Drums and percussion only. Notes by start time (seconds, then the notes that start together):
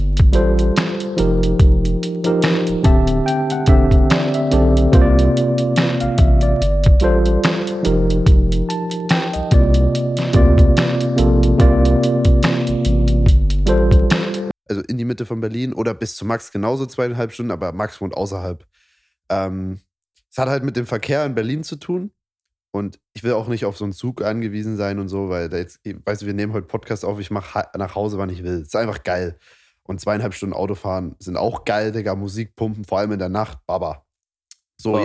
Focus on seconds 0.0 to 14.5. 0.17 kick, closed hi-hat
0.33 closed hi-hat
0.59 closed hi-hat
0.76 finger snap, snare, closed hi-hat
1.00 closed hi-hat
1.18 closed hi-hat
1.43 closed hi-hat
1.60 kick, closed hi-hat
1.85 closed hi-hat
2.03 closed hi-hat
2.24 closed hi-hat
2.42 finger snap, snare, closed hi-hat
2.67 closed hi-hat
2.84 kick, closed hi-hat
3.07 closed hi-hat
3.28 closed hi-hat
3.50 closed hi-hat
3.66 kick, closed hi-hat
3.91 kick, closed hi-hat
4.10 finger snap, snare, closed hi-hat
4.34 closed hi-hat
4.51 closed hi-hat
4.77 closed hi-hat
4.93 kick, closed hi-hat
5.19 closed hi-hat
5.37 closed hi-hat
5.58 closed hi-hat
5.76 finger snap, snare, closed hi-hat
6.00 closed hi-hat
6.18 kick, closed hi-hat
6.41 closed hi-hat
6.62 closed hi-hat
6.84 kick, closed hi-hat
7.00 closed hi-hat
7.26 closed hi-hat
7.44 finger snap, snare, closed hi-hat
7.67 closed hi-hat
7.85 closed hi-hat
8.10 closed hi-hat
8.26 kick, closed hi-hat
8.52 closed hi-hat
8.70 closed hi-hat
8.91 closed hi-hat
9.09 finger snap, snare, closed hi-hat
9.33 closed hi-hat
9.51 kick, closed hi-hat
9.74 closed hi-hat
9.95 closed hi-hat
10.17 snare, closed hi-hat
10.33 kick, closed hi-hat
10.58 kick, closed hi-hat
10.77 finger snap, snare, closed hi-hat
11.01 closed hi-hat
11.18 closed hi-hat
11.43 closed hi-hat
11.60 kick, closed hi-hat
11.85 closed hi-hat
12.03 closed hi-hat
12.25 kick, closed hi-hat
12.43 finger snap, snare, closed hi-hat
12.67 closed hi-hat
12.85 closed hi-hat
13.08 closed hi-hat
13.26 kick, closed hi-hat
13.50 closed hi-hat
13.67 closed hi-hat
13.91 kick, closed hi-hat
14.10 finger snap, snare, closed hi-hat
14.34 closed hi-hat